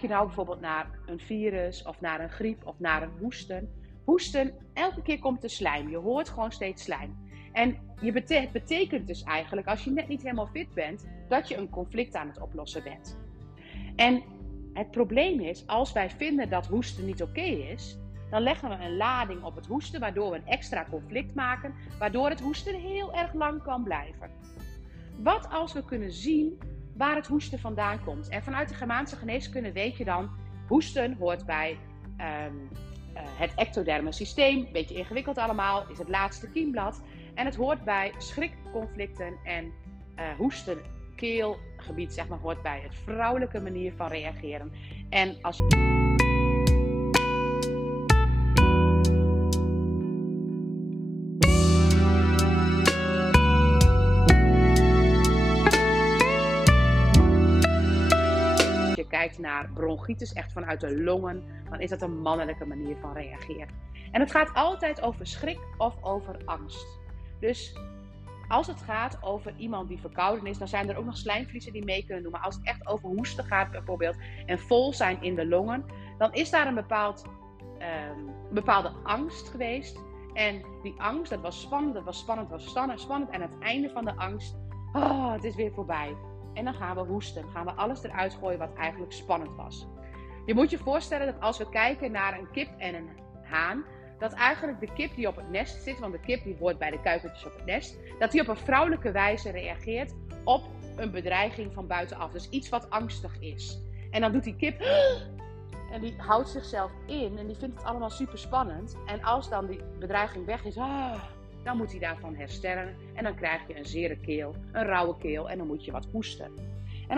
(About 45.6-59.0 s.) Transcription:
45.60 45.73 F#4 medium
45.69 48.06 B1 medium
45.69 48.52 D3 soft
45.69 48.53 A3 soft
45.69 48.54 B3 soft
45.69 46.17 A4 medium
45.69 kick loud
45.69 closed hi-hat medium
45.75 48.55 C#4 soft
45.75 48.56 F#4 medium
46.19 47.14 B4 medium
46.19 closed hi-hat soft
46.67 kick medium
46.67 closed hi-hat medium
47.14 48.10 B4 medium
47.14 finger snap medium
47.14 closed hi-hat soft
47.63 closed hi-hat soft
48.10 48.54 B1 medium
48.10 48.23 A4 medium
48.10 kick medium
48.10 closed hi-hat medium
48.55 49.96 E2 medium
48.55 51.38 E3 soft
48.55 51.39 G3 soft
48.55 51.40 B3 soft
48.55 50.92 B4 medium
48.55 kick loud
48.55 closed hi-hat medium
48.61 51.41 D4 soft
48.61 51.42 F#4 medium
49.05 closed hi-hat soft
49.53 closed hi-hat medium
51.41 53.30 E2 loud
51.41 54.24 E3 medium
51.41 54.24 G3 medium
51.41 54.26 G3 medium
51.41 54.25 B3 medium
51.41 52.82 D5 medium
51.41 54.26 F#5 medium
51.41 54.26 E6 medium
51.41 kick loud
51.41 closed hi-hat medium
51.41 crash medium
51.46 54.26 D4 medium
51.46 54.27 F#4 medium
51.91 closed hi-hat soft
52.39 closed hi-hat medium
52.86 53.34 C#5 medium
52.86 snare medium
52.86 closed hi-hat medium
53.34 53.78 D2 medium
53.34 54.32 B4 loud
53.34 closed hi-hat soft
53.81 54.25 F#1 medium
53.81 kick medium
53.81 closed hi-hat medium
54.26 56.63 B1 medium
54.26 57.09 E3 medium
54.26 57.10 A3 medium
54.26 57.11 B3 medium
54.26 55.66 F#4 medium
54.26 57.12 A4 medium
54.26 57.12 E5 medium
54.26 57.12 C#6 medium
54.26 kick loud
54.26 closed hi-hat medium
54.32 57.12 D4 medium
54.32 57.13 F#4 medium
54.76 closed hi-hat medium
55.25 closed hi-hat medium
55.66 55.72 G#4 medium
55.71 56.21 A4 medium
55.71 snare loud
55.71 closed hi-hat medium
56.20 56.68 C#5 medium
56.20 closed hi-hat soft
56.67 57.11 B1 medium
56.67 57.64 D5 loud
56.67 kick medium
56.67 closed hi-hat medium
57.12 58.95 E2 medium
57.12 58.95 G3 medium
57.12 58.95 B3 medium
57.12 58.95 D4 medium
57.12 58.95 F#5 medium
57.12 58.95 E6 medium
57.12 kick loud
57.12 closed hi-hat medium
57.18 58.95 E4 medium
57.18 58.95 F#4 medium
57.62 57.77 E5 loud
57.62 closed hi-hat medium
58.10 58.95 E5 loud
58.10 closed hi-hat medium
58.57 snare loud
58.57 closed hi-hat medium

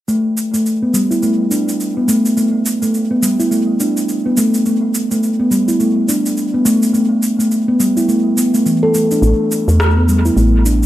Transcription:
0.08 0.24 A3 medium
0.08 cabasa soft
0.37 cabasa medium
0.54 0.60 A3 medium
0.54 cabasa soft
0.66 cabasa soft
0.82 0.89 B3 medium
0.94 1.10 G3 medium
0.94 cabasa medium
1.11 1.21 E4 medium
1.11 cabasa soft
1.23 1.50 A3 medium
1.23 cabasa soft
1.51 1.67 D4 medium
1.51 cabasa medium
1.69 cabasa soft
1.80 cabasa soft
1.97 2.03 B3 medium
2.08 2.18 A3 medium
2.08 cabasa medium
2.25 cabasa soft
2.37 2.53 A3 medium
2.37 cabasa soft
2.66 cabasa medium
2.82 2.89 A3 medium
2.82 cabasa soft
2.94 cabasa soft
3.11 3.17 B3 medium
3.22 3.39 G3 medium
3.22 cabasa medium
3.40 3.50 E4 medium
3.40 cabasa soft
3.51 3.78 A3 medium
3.51 cabasa soft
3.80 3.96 D4 medium
3.80 cabasa medium
3.97 cabasa soft
4.09 cabasa soft
4.26 4.32 B3 medium
4.37 4.47 A3 medium
4.37 cabasa medium
4.54 cabasa soft
4.66 4.82 A3 medium
4.66 cabasa soft
4.94 cabasa medium
5.11 5.18 A3 medium
5.11 cabasa soft
5.23 cabasa soft
5.40 5.46 B3 medium
5.51 5.67 G3 medium
5.51 cabasa medium
5.68 5.79 E4 medium
5.68 cabasa soft
5.80 6.07 A3 medium
5.80 cabasa soft
6.09 6.24 D4 medium
6.09 cabasa medium
6.26 cabasa soft
6.37 cabasa soft
6.54 6.61 B3 medium
6.65 6.75 A3 medium
6.65 cabasa medium
6.83 cabasa soft
6.94 7.10 A3 medium
6.94 cabasa soft
7.23 cabasa medium
7.39 7.46 A3 medium
7.39 cabasa soft
7.51 cabasa soft
7.68 7.75 B3 medium
7.80 7.96 G3 medium
7.80 cabasa medium
7.97 8.07 E4 medium
7.97 cabasa soft
8.08 8.24 A3 medium
8.08 cabasa soft
8.37 8.53 B3 medium
8.37 cabasa medium
8.54 8.65 A3 medium
8.54 cabasa soft
8.66 8.82 E3 medium
8.66 cabasa soft
8.83 8.94 A4 medium
8.94 9.04 A3 medium
8.94 cabasa medium
9.11 9.22 D4 medium
9.11 cabasa soft
9.22 9.34 A1 medium
9.22 9.39 A3 medium
9.22 cabasa soft
9.52 cabasa medium
9.68 10.30 E2 medium
9.68 9.75 A3 medium
9.68 cabasa soft
9.80 cross-stick medium
9.80 cabasa soft
9.97 10.03 B3 medium
10.09 10.25 G3 medium
10.09 cabasa medium
10.25 10.36 E4 medium
10.25 cabasa soft
10.37 10.86 A1 medium
10.37 10.64 A3 medium
10.37 cabasa soft
10.66 10.82 D4 medium
10.66 cabasa medium

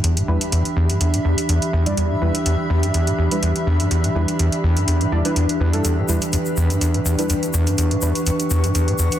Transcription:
0.00 0.18 E2 medium
0.00 9.19 E3 medium
0.00 9.19 D4 medium
0.00 5.83 G4 medium
0.00 9.19 G4 medium
0.00 7.34 E5 medium
0.00 6.21 B5 medium
0.00 closed hi-hat medium
0.17 0.23 A2 medium
0.17 closed hi-hat soft
0.28 0.39 E2 medium
0.28 0.35 G3 medium
0.28 0.35 D4 medium
0.28 0.35 E4 medium
0.28 0.35 B4 medium
0.41 closed hi-hat soft
0.52 0.63 E2 medium
0.52 closed hi-hat medium
0.65 closed hi-hat soft
0.77 0.91 E2 loud
0.90 0.99 G2 loud
0.90 closed hi-hat medium
1.01 1.15 E2 medium
1.01 closed hi-hat medium
1.14 1.20 A2 medium
1.14 closed hi-hat soft
1.25 1.36 E2 medium
1.38 closed hi-hat medium
1.49 1.60 E2 medium
1.49 closed hi-hat medium
1.62 closed hi-hat soft
1.73 1.88 E2 loud
1.86 1.96 G2 loud
1.86 1.96 G3 medium
1.86 1.96 D4 medium
1.86 1.96 E4 medium
1.86 1.96 D5 medium
1.86 closed hi-hat soft
1.97 2.12 E2 medium
1.97 closed hi-hat medium
2.11 2.17 A2 medium
2.22 2.32 E2 medium
2.22 2.33 G3 medium
2.22 2.33 D4 medium
2.22 2.33 E4 medium
2.22 2.33 B4 medium
2.35 closed hi-hat soft
2.46 2.57 E2 medium
2.46 closed hi-hat medium
2.70 2.85 E2 loud
2.83 2.92 G2 loud
2.83 closed hi-hat soft
2.94 3.09 E2 medium
2.94 closed hi-hat medium
3.07 3.13 A2 medium
3.07 closed hi-hat soft
3.18 3.29 E2 medium
3.31 3.38 G3 medium
3.31 3.38 D4 medium
3.31 3.38 E4 medium
3.31 3.38 B4 medium
3.31 closed hi-hat soft
3.43 3.53 E2 medium
3.43 closed hi-hat medium
3.56 closed hi-hat soft
3.67 3.81 E2 loud
3.80 3.89 G2 loud
3.80 closed hi-hat soft
3.91 4.06 E2 medium
3.91 closed hi-hat medium
4.04 4.10 A2 medium
4.04 closed hi-hat soft
4.15 4.26 E2 medium
4.15 4.22 G3 medium
4.15 4.22 D4 medium
4.15 4.22 E4 medium
4.15 4.22 B4 medium
4.28 closed hi-hat soft
4.39 4.50 E2 medium
4.39 closed hi-hat medium
4.52 closed hi-hat soft
4.64 4.78 E2 medium
4.77 4.86 G2 loud
4.77 closed hi-hat soft
4.88 5.02 E2 medium
4.88 closed hi-hat medium
5.01 5.07 A2 medium
5.01 closed hi-hat soft
5.12 5.23 E2 medium
5.12 5.19 G3 medium
5.12 5.19 D4 medium
5.12 5.19 E4 medium
5.12 5.19 D5 medium
5.25 5.35 G3 medium
5.25 5.35 D4 medium
5.25 5.35 E4 medium
5.25 5.35 B4 loud
5.25 closed hi-hat soft
5.36 5.47 E2 medium
5.36 closed hi-hat medium
5.49 closed hi-hat soft
5.60 5.75 E2 loud
5.60 5.71 G3 medium
5.60 5.71 D4 medium
5.60 5.71 E4 medium
5.60 5.71 B4 medium
5.73 5.83 G2 loud
5.73 5.83 G3 loud
5.73 5.83 D4 medium
5.73 5.83 E4 medium
5.73 5.83 A4 loud
5.73 closed hi-hat soft
5.85 5.99 E2 medium
5.85 9.19 B4 medium
5.85 closed hi-hat medium
5.85 shaker medium
5.98 6.04 A2 medium
6.06 6.20 E2 medium
6.06 6.20 G3 medium
6.06 6.20 D4 medium
6.06 6.20 E4 medium
6.06 6.20 B4 medium
6.06 9.19 C#6 medium
6.06 shaker medium
6.22 closed hi-hat medium
6.22 shaker soft
6.33 6.37 E2 medium
6.33 closed hi-hat medium
6.33 shaker soft
6.45 shaker soft
6.57 6.72 E2 medium
6.57 shaker medium
6.70 6.79 G2 loud
6.70 closed hi-hat soft
6.70 shaker soft
6.81 6.96 E2 medium
6.81 closed hi-hat medium
6.81 shaker soft
6.94 7.00 A2 medium
6.94 closed hi-hat soft
7.06 7.16 E2 medium
7.06 shaker medium
7.19 7.25 G3 medium
7.19 7.25 D4 medium
7.19 7.25 E4 medium
7.19 7.25 B4 medium
7.19 9.19 F#5 medium
7.19 closed hi-hat soft
7.19 shaker soft
7.29 7.34 E2 medium
7.29 closed hi-hat medium
7.29 shaker medium
7.43 closed hi-hat soft
7.43 shaker soft
7.54 7.68 E2 loud
7.54 shaker loud
7.67 7.76 G2 medium
7.67 closed hi-hat soft
7.67 shaker soft
7.78 7.93 E2 medium
7.78 closed hi-hat medium
7.78 shaker soft
7.91 7.97 A2 medium
7.91 closed hi-hat soft
8.02 8.13 E2 medium
8.02 8.09 G3 medium
8.02 8.09 D4 medium
8.02 8.09 E4 medium
8.02 8.09 B4 medium
8.02 shaker medium
8.15 closed hi-hat soft
8.15 shaker soft
8.26 8.31 E2 medium
8.26 closed hi-hat medium
8.26 shaker soft
8.40 closed hi-hat soft
8.40 shaker soft
8.50 8.65 E2 loud
8.50 shaker medium
8.64 8.73 G2 loud
8.64 closed hi-hat soft
8.64 shaker soft
8.75 8.89 E2 medium
8.75 closed hi-hat medium
8.75 shaker soft
8.88 8.94 A2 medium
8.88 closed hi-hat soft
8.99 9.10 E2 medium
8.99 shaker medium
9.12 closed hi-hat soft
9.12 shaker soft

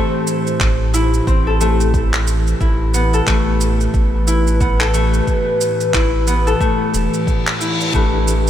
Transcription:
0.00 7.93 A2 medium
0.00 8.50 E3 medium
0.00 1.60 A3 loud
0.00 1.27 C4 medium
0.00 0.93 E4 medium
0.00 8.50 G4 medium
0.00 1.47 A4 medium
0.00 2.61 C5 medium
0.27 shaker medium
0.47 shaker soft
0.60 1.21 A1 medium
0.60 kick medium
0.60 clap medium
0.60 shaker soft
0.94 2.60 E4 medium
0.94 shaker medium
1.14 shaker soft
1.27 2.54 A1 medium
1.27 3.00 C4 medium
1.27 kick medium
1.27 shaker soft
1.47 3.13 A4 medium
1.61 3.27 A3 medium
1.61 shaker medium
1.81 shaker soft
1.94 kick medium
1.94 shaker soft
2.14 clap medium
2.27 shaker medium
2.47 shaker soft
2.61 3.21 A1 medium
2.61 4.27 E4 medium
2.61 kick loud
2.61 shaker soft
2.94 4.60 B3 medium
2.94 shaker medium
3.14 4.80 A4 medium
3.14 shaker soft
3.27 3.88 A1 medium
3.27 4.93 A3 loud
3.27 kick medium
3.27 clap medium
3.27 shaker soft
3.39 7.94 B4 medium
3.61 shaker medium
3.81 shaker soft
3.94 5.21 A1 loud
3.94 kick medium
3.94 shaker soft
4.27 5.94 E4 medium
4.27 shaker medium
4.47 shaker soft
4.61 6.27 B3 medium
4.61 kick loud
4.61 shaker soft
4.80 6.47 A4 medium
4.80 clap medium
4.94 6.60 A3 loud
4.94 shaker medium
5.14 shaker soft
5.27 kick medium
5.27 shaker soft
5.61 shaker medium
5.80 shaker soft
5.94 6.54 A1 medium
5.94 7.60 E4 medium
5.94 kick medium
5.94 clap medium
5.94 shaker soft
6.27 8.50 B3 medium
6.27 shaker medium
6.47 8.50 A4 medium
6.47 shaker soft
6.61 7.93 A3 medium
6.61 kick loud
6.61 reverse cymbal medium
6.61 shaker soft
6.94 7.08 E1 loud
6.94 shaker medium
7.14 shaker soft
7.27 kick medium
7.27 shaker soft
7.47 clap medium
7.61 8.50 E4 medium
7.61 shaker medium
7.81 shaker soft
7.92 8.50 A1 loud
7.92 8.50 A2 medium
7.92 8.50 E3 medium
7.92 8.50 A3 medium
7.92 8.50 D4 medium
7.92 8.50 G4 medium
7.92 kick loud
7.92 shaker soft
7.96 8.50 B4 medium
8.28 shaker medium

